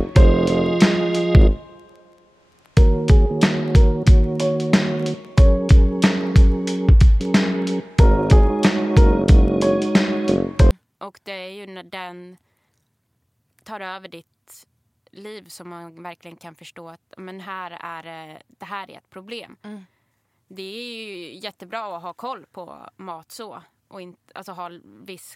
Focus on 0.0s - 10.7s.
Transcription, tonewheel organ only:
0, 0, Header, 1, 2, 480
1, 0, Start_track
1, 0, Tempo, 652174
1, 119, Time_signature, 4, 2, 24, 8
1, 7881, End_track
2, 0, Start_track
2, 0, Title_t, "Tonewheel organ"
2, 0, Program_c, 0, 16
2, 110, Note_on_c, 0, 53, 100
2, 113, Note_on_c, 0, 65, 88
2, 116, Note_on_c, 0, 68, 90
2, 118, Note_on_c, 0, 75, 99
2, 340, Note_off_c, 0, 53, 0
2, 342, Note_off_c, 0, 65, 0
2, 343, Note_off_c, 0, 68, 0
2, 345, Note_off_c, 0, 75, 0
2, 361, Note_on_c, 0, 53, 94
2, 364, Note_on_c, 0, 65, 89
2, 366, Note_on_c, 0, 68, 87
2, 369, Note_on_c, 0, 75, 99
2, 1080, Note_off_c, 0, 53, 0
2, 1081, Note_off_c, 0, 65, 0
2, 1083, Note_off_c, 0, 68, 0
2, 1084, Note_off_c, 0, 75, 0
2, 2037, Note_on_c, 0, 51, 92
2, 2040, Note_on_c, 0, 58, 83
2, 2043, Note_on_c, 0, 66, 80
2, 2046, Note_on_c, 0, 73, 102
2, 2393, Note_off_c, 0, 51, 0
2, 2394, Note_off_c, 0, 58, 0
2, 2396, Note_off_c, 0, 66, 0
2, 2397, Note_off_c, 0, 73, 0
2, 2426, Note_on_c, 0, 51, 90
2, 2429, Note_on_c, 0, 58, 79
2, 2432, Note_on_c, 0, 66, 86
2, 2434, Note_on_c, 0, 73, 96
2, 2962, Note_off_c, 0, 51, 0
2, 2963, Note_off_c, 0, 58, 0
2, 2964, Note_off_c, 0, 66, 0
2, 2966, Note_off_c, 0, 73, 0
2, 2982, Note_on_c, 0, 51, 82
2, 2985, Note_on_c, 0, 58, 84
2, 2988, Note_on_c, 0, 66, 78
2, 2991, Note_on_c, 0, 73, 94
2, 3777, Note_off_c, 0, 51, 0
2, 3779, Note_off_c, 0, 58, 0
2, 3780, Note_off_c, 0, 66, 0
2, 3781, Note_off_c, 0, 73, 0
2, 3966, Note_on_c, 0, 54, 83
2, 3969, Note_on_c, 0, 61, 76
2, 3971, Note_on_c, 0, 68, 80
2, 3974, Note_on_c, 0, 70, 94
2, 4182, Note_off_c, 0, 54, 0
2, 4185, Note_off_c, 0, 61, 0
2, 4188, Note_off_c, 0, 68, 0
2, 4191, Note_off_c, 0, 70, 0
2, 4191, Note_on_c, 0, 54, 93
2, 4194, Note_on_c, 0, 61, 77
2, 4197, Note_on_c, 0, 68, 74
2, 4200, Note_on_c, 0, 70, 87
2, 5098, Note_off_c, 0, 54, 0
2, 5100, Note_off_c, 0, 61, 0
2, 5101, Note_off_c, 0, 68, 0
2, 5102, Note_off_c, 0, 70, 0
2, 5298, Note_on_c, 0, 54, 89
2, 5300, Note_on_c, 0, 61, 72
2, 5303, Note_on_c, 0, 68, 76
2, 5306, Note_on_c, 0, 70, 98
2, 5736, Note_off_c, 0, 54, 0
2, 5737, Note_off_c, 0, 61, 0
2, 5738, Note_off_c, 0, 68, 0
2, 5740, Note_off_c, 0, 70, 0
2, 5882, Note_on_c, 0, 56, 92
2, 5885, Note_on_c, 0, 63, 86
2, 5888, Note_on_c, 0, 66, 91
2, 5891, Note_on_c, 0, 73, 97
2, 6235, Note_off_c, 0, 56, 0
2, 6237, Note_off_c, 0, 63, 0
2, 6238, Note_off_c, 0, 66, 0
2, 6240, Note_off_c, 0, 73, 0
2, 6246, Note_on_c, 0, 56, 96
2, 6249, Note_on_c, 0, 63, 86
2, 6252, Note_on_c, 0, 66, 91
2, 6254, Note_on_c, 0, 73, 106
2, 6791, Note_off_c, 0, 56, 0
2, 6793, Note_off_c, 0, 63, 0
2, 6794, Note_off_c, 0, 66, 0
2, 6796, Note_off_c, 0, 73, 0
2, 6831, Note_on_c, 0, 56, 94
2, 6834, Note_on_c, 0, 63, 86
2, 6836, Note_on_c, 0, 66, 77
2, 6839, Note_on_c, 0, 73, 98
2, 7621, Note_off_c, 0, 56, 0
2, 7623, Note_off_c, 0, 63, 0
2, 7624, Note_off_c, 0, 66, 0
2, 7625, Note_off_c, 0, 73, 0
2, 7881, End_track
0, 0, End_of_file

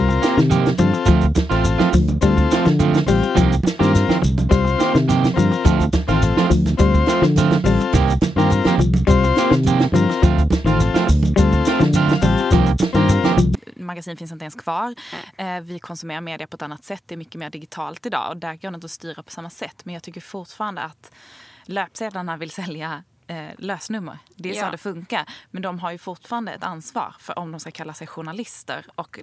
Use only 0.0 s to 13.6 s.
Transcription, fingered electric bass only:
0, 0, Header, 1, 3, 480
1, 0, Start_track
1, 0, Tempo, 571429
1, 911, Time_signature, 4, 2, 24, 8
1, 11384, End_track
2, 0, Start_track
2, 0, Title_t, "Fingered electric bass"
2, 0, Program_c, 0, 33
2, 0, Note_on_c, 0, 36, 88
2, 146, Note_off_c, 0, 36, 0
2, 313, Note_on_c, 0, 48, 96
2, 598, Note_off_c, 0, 48, 0
2, 663, Note_on_c, 0, 43, 87
2, 765, Note_off_c, 0, 43, 0
2, 910, Note_on_c, 0, 38, 86
2, 1102, Note_off_c, 0, 38, 0
2, 1270, Note_on_c, 0, 33, 83
2, 1464, Note_off_c, 0, 33, 0
2, 1624, Note_on_c, 0, 38, 81
2, 1818, Note_off_c, 0, 38, 0
2, 1869, Note_on_c, 0, 38, 86
2, 2062, Note_off_c, 0, 38, 0
2, 2239, Note_on_c, 0, 50, 95
2, 2522, Note_off_c, 0, 50, 0
2, 2596, Note_on_c, 0, 33, 86
2, 2693, Note_off_c, 0, 33, 0
2, 2834, Note_on_c, 0, 36, 90
2, 3025, Note_off_c, 0, 36, 0
2, 3197, Note_on_c, 0, 43, 84
2, 3388, Note_off_c, 0, 43, 0
2, 3563, Note_on_c, 0, 36, 84
2, 3750, Note_off_c, 0, 36, 0
2, 3791, Note_on_c, 0, 36, 90
2, 3983, Note_off_c, 0, 36, 0
2, 4155, Note_on_c, 0, 48, 92
2, 4439, Note_off_c, 0, 48, 0
2, 4517, Note_on_c, 0, 43, 88
2, 4614, Note_off_c, 0, 43, 0
2, 4752, Note_on_c, 0, 38, 81
2, 4944, Note_off_c, 0, 38, 0
2, 5111, Note_on_c, 0, 33, 85
2, 5305, Note_off_c, 0, 33, 0
2, 5462, Note_on_c, 0, 38, 79
2, 5658, Note_off_c, 0, 38, 0
2, 5705, Note_on_c, 0, 38, 83
2, 5899, Note_off_c, 0, 38, 0
2, 6064, Note_on_c, 0, 50, 96
2, 6353, Note_off_c, 0, 50, 0
2, 6422, Note_on_c, 0, 33, 89
2, 6525, Note_off_c, 0, 33, 0
2, 6670, Note_on_c, 0, 36, 88
2, 6862, Note_off_c, 0, 36, 0
2, 7022, Note_on_c, 0, 43, 79
2, 7219, Note_off_c, 0, 43, 0
2, 7373, Note_on_c, 0, 36, 75
2, 7573, Note_off_c, 0, 36, 0
2, 7631, Note_on_c, 0, 36, 81
2, 7824, Note_off_c, 0, 36, 0
2, 7990, Note_on_c, 0, 48, 92
2, 8277, Note_off_c, 0, 48, 0
2, 8333, Note_on_c, 0, 43, 86
2, 8440, Note_off_c, 0, 43, 0
2, 8593, Note_on_c, 0, 38, 89
2, 8785, Note_off_c, 0, 38, 0
2, 8941, Note_on_c, 0, 33, 81
2, 9139, Note_off_c, 0, 33, 0
2, 9315, Note_on_c, 0, 38, 80
2, 9506, Note_off_c, 0, 38, 0
2, 9558, Note_on_c, 0, 38, 87
2, 9748, Note_off_c, 0, 38, 0
2, 9914, Note_on_c, 0, 50, 96
2, 10200, Note_off_c, 0, 50, 0
2, 10267, Note_on_c, 0, 33, 85
2, 10370, Note_off_c, 0, 33, 0
2, 10525, Note_on_c, 0, 36, 83
2, 10713, Note_off_c, 0, 36, 0
2, 10872, Note_on_c, 0, 43, 80
2, 11067, Note_off_c, 0, 43, 0
2, 11229, Note_on_c, 0, 36, 76
2, 11384, Note_off_c, 0, 36, 0
2, 11384, End_track
3, 0, Start_track
3, 0, Title_t, "Muted fingered electric bass strokes"
3, 1152, Note_on_c, 9, 29, 36
3, 1236, Note_off_c, 9, 29, 0
3, 3067, Note_on_c, 9, 29, 39
3, 3151, Note_off_c, 9, 29, 0
3, 3439, Note_on_c, 9, 29, 34
3, 3523, Note_off_c, 9, 29, 0
3, 4992, Note_on_c, 9, 29, 35
3, 5076, Note_off_c, 9, 29, 0
3, 7267, Note_on_c, 9, 29, 32
3, 7351, Note_off_c, 9, 29, 0
3, 8837, Note_on_c, 9, 29, 35
3, 8921, Note_off_c, 9, 29, 0
3, 10756, Note_on_c, 9, 29, 37
3, 10840, Note_off_c, 9, 29, 0
3, 11122, Note_on_c, 9, 29, 31
3, 11206, Note_off_c, 9, 29, 0
3, 11384, End_track
0, 0, End_of_file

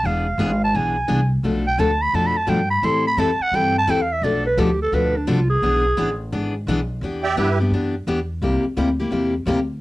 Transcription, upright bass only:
0, 0, Header, 1, 3, 480
1, 0, Start_track
1, 0, Tempo, 349243
1, 49, Time_signature, 4, 2, 24, 8
1, 13476, End_track
2, 0, Start_track
2, 0, Title_t, "Upright bass"
2, 0, Program_c, 0, 32
2, 45, Note_on_c, 0, 28, 79
2, 513, Note_off_c, 0, 28, 0
2, 519, Note_on_c, 0, 32, 90
2, 990, Note_off_c, 0, 32, 0
2, 1016, Note_on_c, 0, 35, 77
2, 1479, Note_off_c, 0, 35, 0
2, 1496, Note_on_c, 0, 36, 81
2, 1959, Note_off_c, 0, 36, 0
2, 1967, Note_on_c, 0, 35, 83
2, 2435, Note_off_c, 0, 35, 0
2, 2442, Note_on_c, 0, 38, 87
2, 2912, Note_off_c, 0, 38, 0
2, 2929, Note_on_c, 0, 41, 77
2, 3388, Note_off_c, 0, 41, 0
2, 3396, Note_on_c, 0, 43, 85
2, 3870, Note_off_c, 0, 43, 0
2, 3877, Note_on_c, 0, 45, 79
2, 4343, Note_off_c, 0, 45, 0
2, 4351, Note_on_c, 0, 41, 92
2, 4640, Note_off_c, 0, 41, 0
2, 4832, Note_on_c, 0, 43, 85
2, 5308, Note_off_c, 0, 43, 0
2, 5321, Note_on_c, 0, 40, 91
2, 5787, Note_off_c, 0, 40, 0
2, 5795, Note_on_c, 0, 35, 87
2, 6269, Note_off_c, 0, 35, 0
2, 6283, Note_on_c, 0, 38, 99
2, 6754, Note_off_c, 0, 38, 0
2, 6761, Note_on_c, 0, 38, 84
2, 7233, Note_off_c, 0, 38, 0
2, 7248, Note_on_c, 0, 36, 94
2, 7716, Note_off_c, 0, 36, 0
2, 7724, Note_on_c, 0, 35, 87
2, 8194, Note_off_c, 0, 35, 0
2, 8211, Note_on_c, 0, 33, 97
2, 8677, Note_off_c, 0, 33, 0
2, 8695, Note_on_c, 0, 32, 83
2, 9160, Note_off_c, 0, 32, 0
2, 9166, Note_on_c, 0, 35, 91
2, 9630, Note_off_c, 0, 35, 0
2, 9639, Note_on_c, 0, 40, 86
2, 10111, Note_off_c, 0, 40, 0
2, 10120, Note_on_c, 0, 43, 92
2, 10582, Note_off_c, 0, 43, 0
2, 10590, Note_on_c, 0, 42, 78
2, 11067, Note_off_c, 0, 42, 0
2, 11088, Note_on_c, 0, 40, 87
2, 11556, Note_off_c, 0, 40, 0
2, 11566, Note_on_c, 0, 36, 85
2, 11848, Note_off_c, 0, 36, 0
2, 12047, Note_on_c, 0, 38, 88
2, 12516, Note_off_c, 0, 38, 0
2, 12527, Note_on_c, 0, 40, 81
2, 12987, Note_off_c, 0, 40, 0
2, 12995, Note_on_c, 0, 38, 84
2, 13469, Note_off_c, 0, 38, 0
2, 13476, End_track
3, 0, Start_track
3, 0, Title_t, "Muted upright bass strokes"
3, 4665, Note_on_c, 9, 29, 38
3, 4802, Note_off_c, 9, 29, 0
3, 11865, Note_on_c, 9, 29, 39
3, 12002, Note_off_c, 9, 29, 0
3, 13476, End_track
0, 0, End_of_file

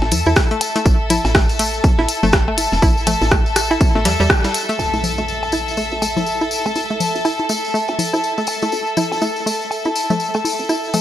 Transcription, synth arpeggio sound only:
0, 0, Header, 1, 2, 480
1, 0, Start_track
1, 0, Tempo, 491803
1, 835, Time_signature, 4, 2, 24, 8
1, 10743, End_track
2, 0, Start_track
2, 0, Title_t, "Synth arpeggio sound"
2, 0, Program_c, 0, 84
2, 259, Note_on_c, 0, 64, 75
2, 292, Note_off_c, 0, 64, 0
2, 499, Note_on_c, 0, 57, 78
2, 549, Note_off_c, 0, 57, 0
2, 738, Note_on_c, 0, 57, 77
2, 758, Note_off_c, 0, 57, 0
2, 1075, Note_on_c, 0, 64, 79
2, 1125, Note_off_c, 0, 64, 0
2, 1316, Note_on_c, 0, 57, 84
2, 1389, Note_off_c, 0, 57, 0
2, 1556, Note_on_c, 0, 57, 84
2, 1585, Note_off_c, 0, 57, 0
2, 1938, Note_on_c, 0, 64, 77
2, 1972, Note_off_c, 0, 64, 0
2, 2179, Note_on_c, 0, 57, 78
2, 2228, Note_off_c, 0, 57, 0
2, 2419, Note_on_c, 0, 57, 81
2, 2439, Note_off_c, 0, 57, 0
2, 2755, Note_on_c, 0, 64, 85
2, 2805, Note_off_c, 0, 64, 0
2, 2995, Note_on_c, 0, 57, 83
2, 3069, Note_off_c, 0, 57, 0
2, 3235, Note_on_c, 0, 57, 86
2, 3265, Note_off_c, 0, 57, 0
2, 3619, Note_on_c, 0, 64, 78
2, 3652, Note_off_c, 0, 64, 0
2, 3859, Note_on_c, 0, 57, 79
2, 3908, Note_off_c, 0, 57, 0
2, 3955, Note_on_c, 0, 55, 84
2, 4004, Note_off_c, 0, 55, 0
2, 4099, Note_on_c, 0, 55, 100
2, 4119, Note_off_c, 0, 55, 0
2, 4338, Note_on_c, 0, 55, 81
2, 4388, Note_off_c, 0, 55, 0
2, 4579, Note_on_c, 0, 57, 80
2, 4599, Note_off_c, 0, 57, 0
2, 4819, Note_on_c, 0, 57, 70
2, 4869, Note_off_c, 0, 57, 0
2, 5058, Note_on_c, 0, 57, 77
2, 5079, Note_off_c, 0, 57, 0
2, 5395, Note_on_c, 0, 64, 74
2, 5444, Note_off_c, 0, 64, 0
2, 5635, Note_on_c, 0, 57, 78
2, 5709, Note_off_c, 0, 57, 0
2, 5875, Note_on_c, 0, 57, 76
2, 5905, Note_off_c, 0, 57, 0
2, 6258, Note_on_c, 0, 64, 74
2, 6292, Note_off_c, 0, 64, 0
2, 6499, Note_on_c, 0, 57, 71
2, 6548, Note_off_c, 0, 57, 0
2, 6739, Note_on_c, 0, 57, 70
2, 6759, Note_off_c, 0, 57, 0
2, 7075, Note_on_c, 0, 64, 76
2, 7125, Note_off_c, 0, 64, 0
2, 7315, Note_on_c, 0, 57, 73
2, 7389, Note_off_c, 0, 57, 0
2, 7555, Note_on_c, 0, 57, 82
2, 7585, Note_off_c, 0, 57, 0
2, 7938, Note_on_c, 0, 64, 71
2, 7972, Note_off_c, 0, 64, 0
2, 8179, Note_on_c, 0, 57, 71
2, 8228, Note_off_c, 0, 57, 0
2, 8418, Note_on_c, 0, 57, 74
2, 8439, Note_off_c, 0, 57, 0
2, 8756, Note_on_c, 0, 64, 75
2, 8805, Note_off_c, 0, 64, 0
2, 8996, Note_on_c, 0, 57, 78
2, 9069, Note_off_c, 0, 57, 0
2, 9235, Note_on_c, 0, 57, 76
2, 9265, Note_off_c, 0, 57, 0
2, 9619, Note_on_c, 0, 64, 73
2, 9652, Note_off_c, 0, 64, 0
2, 9859, Note_on_c, 0, 57, 73
2, 9909, Note_off_c, 0, 57, 0
2, 10099, Note_on_c, 0, 57, 73
2, 10119, Note_off_c, 0, 57, 0
2, 10436, Note_on_c, 0, 64, 76
2, 10485, Note_off_c, 0, 64, 0
2, 10676, Note_on_c, 0, 57, 75
2, 10743, Note_off_c, 0, 57, 0
2, 10743, End_track
0, 0, End_of_file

